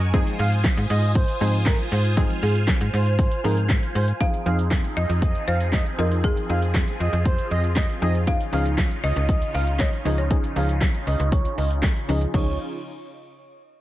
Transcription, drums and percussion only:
0.01 closed hi-hat medium
0.01 shaker medium
0.14 kick loud
0.14 closed hi-hat medium
0.14 shaker medium
0.27 closed hi-hat medium
0.27 shaker medium
0.39 open hi-hat medium
0.39 shaker medium
0.52 closed hi-hat medium
0.52 shaker medium
0.64 kick loud
0.64 snare loud
0.64 clap loud
0.64 closed hi-hat medium
0.64 shaker medium
0.77 closed hi-hat medium
0.77 shaker medium
0.90 open hi-hat medium
0.90 shaker soft
1.03 closed hi-hat medium
1.03 shaker medium
1.15 kick loud
1.15 closed hi-hat medium
1.15 shaker medium
1.28 closed hi-hat medium
1.28 shaker medium
1.41 open hi-hat medium
1.41 shaker medium
1.54 closed hi-hat medium
1.54 shaker medium
1.65 kick loud
1.65 snare medium
1.65 clap loud
1.65 closed hi-hat medium
1.65 shaker medium
1.79 closed hi-hat medium
1.79 shaker medium
1.92 open hi-hat medium
1.92 shaker medium
2.05 closed hi-hat medium
2.05 shaker medium
2.17 kick loud
2.17 closed hi-hat medium
2.17 shaker medium
2.30 closed hi-hat medium
2.30 shaker medium
2.43 open hi-hat medium
2.43 shaker medium
2.55 closed hi-hat medium
2.55 shaker medium
2.67 kick loud
2.67 snare loud
2.67 clap loud
2.67 closed hi-hat medium
2.67 shaker medium
2.81 closed hi-hat medium
2.81 shaker medium
2.93 open hi-hat medium
2.93 shaker soft
3.06 closed hi-hat medium
3.06 shaker medium
3.19 kick loud
3.19 closed hi-hat medium
3.19 shaker medium
3.31 closed hi-hat medium
3.31 shaker medium
3.44 open hi-hat medium
3.44 shaker medium
3.57 closed hi-hat medium
3.57 shaker medium
3.69 kick loud
3.69 snare medium
3.69 clap loud
3.69 closed hi-hat medium
3.69 shaker medium
3.83 closed hi-hat soft
3.83 shaker soft
3.95 open hi-hat medium
3.95 shaker medium
4.08 closed hi-hat medium
4.08 shaker medium
4.21 kick loud
4.21 closed hi-hat medium
4.34 closed hi-hat medium
4.59 closed hi-hat medium
4.71 kick loud
4.71 snare loud
4.71 clap loud
4.71 closed hi-hat medium
4.84 closed hi-hat medium
5.09 closed hi-hat medium
5.22 kick loud
5.22 closed hi-hat medium
5.35 closed hi-hat medium
5.60 closed hi-hat medium
5.72 kick loud
5.72 snare medium
5.72 clap loud
5.72 closed hi-hat medium
5.86 closed hi-hat soft
6.11 closed hi-hat medium
6.24 kick loud
6.24 closed hi-hat medium
6.37 closed hi-hat medium
6.62 closed hi-hat medium
6.74 kick loud
6.74 snare loud
6.74 clap loud
6.74 closed hi-hat medium
6.88 closed hi-hat medium
7.13 closed hi-hat medium
7.26 kick loud
7.26 closed hi-hat medium
7.38 closed hi-hat medium
7.64 closed hi-hat medium
7.76 kick loud
7.76 snare medium
7.76 clap loud
7.76 closed hi-hat medium
7.89 closed hi-hat soft
8.15 closed hi-hat medium
8.27 kick loud
8.27 closed hi-hat medium
8.40 closed hi-hat medium
8.53 open hi-hat medium
8.65 closed hi-hat medium
8.78 kick loud
8.78 snare loud
8.78 clap loud
8.78 closed hi-hat medium
8.91 closed hi-hat medium
9.04 open hi-hat medium
9.16 closed hi-hat medium
9.29 kick loud
9.29 closed hi-hat medium
9.42 closed hi-hat medium
9.55 open hi-hat medium
9.67 closed hi-hat medium
9.79 kick loud
9.79 snare medium
9.79 clap loud
9.79 closed hi-hat medium
9.93 closed hi-hat soft
10.05 open hi-hat medium
10.18 closed hi-hat medium
10.31 kick loud
10.31 closed hi-hat medium
10.44 closed hi-hat medium
10.56 open hi-hat medium
10.69 closed hi-hat medium
10.81 kick loud
10.81 snare loud
10.81 clap loud
10.81 closed hi-hat medium
10.94 closed hi-hat medium
11.07 open hi-hat medium
11.20 closed hi-hat medium
11.32 kick loud
11.32 closed hi-hat medium
11.45 closed hi-hat medium
11.58 open hi-hat medium
11.70 closed hi-hat medium
11.82 kick loud
11.82 snare medium
11.82 clap loud
11.82 closed hi-hat medium
11.96 closed hi-hat soft
12.09 open hi-hat medium
12.21 closed hi-hat medium
12.34 kick loud
12.34 crash medium

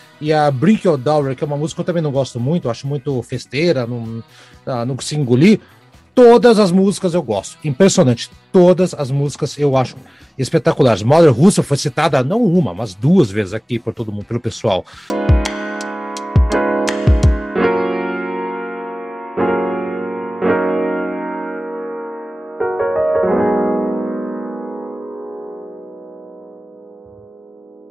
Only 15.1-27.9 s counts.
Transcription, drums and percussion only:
15.29 kick medium
15.45 finger snap loud
15.45 closed hi-hat medium
15.81 closed hi-hat medium
16.17 closed hi-hat medium
16.36 kick medium
16.52 closed hi-hat medium
16.88 finger snap loud
16.88 closed hi-hat medium
17.07 kick loud
17.23 kick medium
17.23 closed hi-hat medium

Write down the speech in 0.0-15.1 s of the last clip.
E a Brink Your Dollar, que é uma música que eu também não gosto muito, acho muito festeira, não, ah, não consigo engolir. Todas as músicas eu gosto. Impressionante. Todas as músicas eu acho espetaculares. Mother Russa foi citada não uma, mas duas vezes aqui por todo mundo, pelo pessoal.